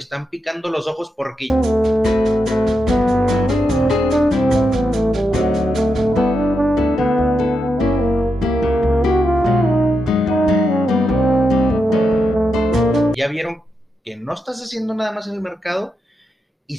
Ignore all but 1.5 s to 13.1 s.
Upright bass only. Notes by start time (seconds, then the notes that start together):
Already playing: D2
2.05 A1
2.67 D2
2.87 G1
3.07 G1
3.69 E1
4.31 E1
4.51 A1
4.72 A1
5.33 D2
5.95 A1
6.16 G1
6.77 D2
6.98 D2
7.18 D2
7.80 F#1
8.41 C#2
8.62 C#2
8.83 C#2
9.44 B1
10.06 F#2
10.26 F#2
10.46 F#2
11.09 C2
11.70 G2
11.91 F2
12.11 C#2
12.73 A#1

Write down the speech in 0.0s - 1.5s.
están picando los ojos porque